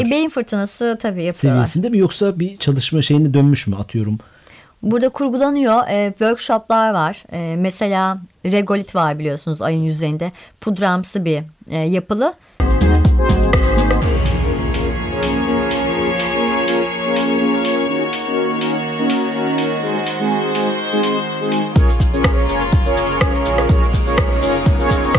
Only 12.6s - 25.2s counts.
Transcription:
Already playing: G#1 C4 D#4 F#4 G#4 C5
12.70 shaker
12.80 D#2 C4 D#4 F#4 G#4 C5, high conga, low conga, shaker
12.94 shaker
13.04 kick, high conga, shaker
13.18 C4 D#4 F#4 G#4 C5
13.29 G#1, kick, high conga, low conga, shaker
13.43 shaker
13.53 C4 D#4 F#4 G#4 C5, kick, cross-stick, shaker
13.67 shaker
13.77 high conga, shaker
13.91 cross-stick, shaker
14.01 F3 A#3 C#4 F4 G#4 A#4 C#5, crash, impact
14.26 open hi-hat
14.39 A#3 C#4 F4 G#4 A#4
14.74 A#3 C#4 F4 G#4 A#4, open hi-hat
15.12 A#3 C#4 F4 G#4 A#4
15.23 open hi-hat
15.47 A#3 C#4 F4 G#4 A#4
15.71 open hi-hat
15.95 A#3 C#4 F4 G#4 A#4
16.20 open hi-hat
16.32 A#3 C#4 F4 G#4 A#4
16.68 A#3 C#4 F4 G#4 A#4, open hi-hat
17.05 A#3 C#4 F4 G#4 A#4
17.16 open hi-hat
17.40 A#3 C#4 F4 G#4 A#4
17.65 open hi-hat
17.88 D#3 A#3 C#4 D#4 F#4 A#4
18.13 open hi-hat
18.26 A#3 C#4 D#4 F#4 A#4
18.61 A#3 C#4 D#4 F#4 A#4, open hi-hat
18.99 A#3 C#4 D#4 F#4 A#4
19.10 open hi-hat
19.34 A#3 C#4 D#4 F#4 A#4
19.58 open hi-hat
19.82 G#3 C4 D#4 F#4 G#4 C5
20.06 open hi-hat
20.20 G#3 C4 D#4 F#4 G#4
20.55 G#3 C4 D#4 F#4 G#4, open hi-hat
20.92 G#3 C4 D#4 F#4 G#4
21.03 G#3 C4 D#4 F#4 G#4, open hi-hat
21.40 G#3 C4 D#4 F#4 G#4
21.52 open hi-hat
21.75 A#1 C#3 G#3 A#3 C#4 F4 G#4 A#4 C#5, kick, riser, shaker
21.90 shaker
22.00 kick, shaker
22.13 C#4 F4 G#4 A#4 C#5, shaker
22.24 kick, cross-stick, shaker
22.48 F1 C#4 F4 G#4 A#4 C#5, shaker
22.62 shaker
22.73 kick, shaker
22.85 C#4 F4 G#4 A#4 C#5, shaker
22.97 shaker
23.11 shaker
23.21 F1 C#4 F4 G#4 A#4 C#5, kick, cross-stick, shaker
23.35 shaker
23.45 A#1, shaker
23.58 cross-stick, shaker
23.69 A#1 C#4 D#4 F4 G#4 A#4 C#5, kick, shaker
23.83 shaker
23.93 kick, shaker
24.06 C#4 F4 G#4 A#4 C#5, shaker
24.18 kick, cross-stick, shaker
24.42 F1 C#4 F4 G#4 A#4 C#5, shaker
24.56 shaker
24.66 F1, kick, shaker
24.79 C#4 F4 G#4 A#4 C#5, shaker
24.90 kick, shaker
25.04 shaker
25.14 C#4 F4 G#4 A#4 C#5, kick, cross-stick, shaker

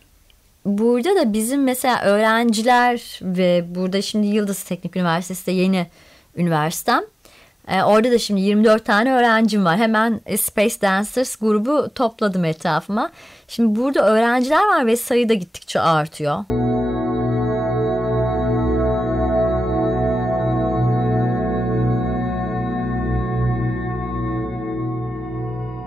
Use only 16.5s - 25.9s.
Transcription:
Already playing: B1 B2 F#3 B3 E4 F#4 A4 E5
24.91 B1 B2 B3 B4

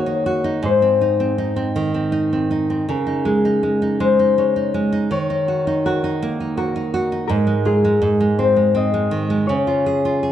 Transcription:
Already playing: D#3 A#3 F#4 G#4 A#4 C#5
0.06 D#4
0.26 F#4
0.44 D#4
0.62 G#2 C5
0.82 C4
1.01 D#4
1.20 C4
1.38 D#4
1.56 C4
1.76 D#3
1.94 C4
2.12 D#4
2.33 C4
2.51 D#4
2.70 C4
2.89 C#3 A#4
3.07 D#4
3.25 G#3 G#4
3.45 D#4
3.63 G#3
3.82 D#4
4.00 G#3 C5
4.19 D#4
4.38 G#3 C#5
4.56 D#4
4.74 G#3
4.92 D#4
5.11 D#3 C#5
5.30 D#4
5.48 F#4
5.67 D#4
5.86 F#4 A#4
6.04 D#4
6.22 A#3
6.40 D#4
6.57 F#4 A#4
6.76 D#4
6.94 F#4
7.12 D#4
7.28 G#2 A#4
7.47 G#3
7.65 F4 G#4
7.84 G#3
8.02 G#2
8.20 G#3
8.39 C4 C5
8.56 G#3
8.75 C4 D#5
8.94 G#3
9.11 D#3
9.30 G#3
9.47 C#3 C#5
9.67 F4
9.86 G#4
10.05 F4
10.23 G#4

